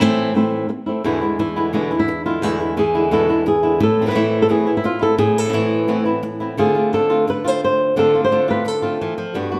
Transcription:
0.01 A2 E3 A3 C4 E4
0.34 A2 E3 A3 C4 E4
0.69 muted nylon-string guitar stroke
0.86 A3 C4 E4
1.04 E2 B2 D3 E3 G#3 B3 D4 E4
1.21 D3 G#3 B3 E4
1.39 E3 E4, muted nylon-string guitar stroke
1.56 D3 G#3 B3 E4
1.73 E2 B2 D3 G#3 B3 D4 E4
1.91 D3 G#3 B3 E4
1.99 E4
2.08 muted nylon-string guitar stroke
2.26 D3 G#3 B3 E4 F4
2.42 E2 B2 D3 G#3 B3 E4
2.60 D3 G#3 B3 E4
2.77 E3 G#4, muted nylon-string guitar stroke
2.95 D3 G#3 B3 E4
3.11 E2 B2 D3 G#3 B3 E4 A4
3.29 D3 G#3 B3 D4 E4
3.46 G#4, muted nylon-string guitar stroke
3.63 D3 G#3 B3 E4
3.80 A2 A4, muted nylon-string guitar stroke
3.99 E3 B3 C4 E4
4.06 E3 B3 C4 E4 B4
4.10 E3 B3 C4 E4
4.15 A2 E3 A3 C4 E4
4.42 A4
4.49 A2 E3 B3 C4 E4 G#4
4.66 B3 C4 E4
4.77 E4
4.84 F4, muted nylon-string guitar stroke
5.01 B3 C4 E4 A4
5.18 A2 G#4, muted nylon-string guitar stroke
5.38 A4
5.44 E3 B3 C4 E4
5.49 E3 B3 C4 E4
5.53 A2 E3 B3 C4 E4
5.88 A2 E3 B3 C4 E4
6.05 B3 C4 E4
6.23 muted nylon-string guitar stroke
6.40 B3 C4 E4
6.57 D3 A3 C4 F4 G#4
6.75 A3 C4 F4
6.93 D3 A3 C4 D4 F4 A4
7.10 A3 C4 F4
7.27 B4, muted nylon-string guitar stroke
7.44 A3 C4 F4 C5
7.64 C5
7.96 D3 A3 C4 F4 A4
8.14 A3 C4 F4
8.24 C5
8.31 D3 A3 C4 D4 F4
8.48 A3 C4 F4 B4
8.65 A4, muted nylon-string guitar stroke
8.82 A3 C4 F4
9.01 E3
9.18 F3
9.34 G2 G3 B3 D4 F#4
9.52 B3 F#4

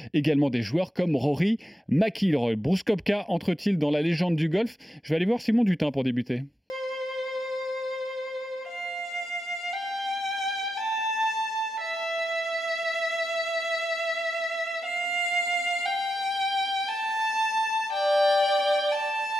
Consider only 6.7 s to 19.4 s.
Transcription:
Already playing: C5
8.67 F5
9.73 G5
10.77 A5
11.80 E5
14.85 F5
15.85 G5
16.88 A5
17.92 D5 G5
18.91 A5

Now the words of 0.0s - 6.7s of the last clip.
également des joueurs comme Rory McIlroy. Bruce Kopka entre-t-il dans la légende du golf? Je vais aller voir Simon Dutin pour débuter.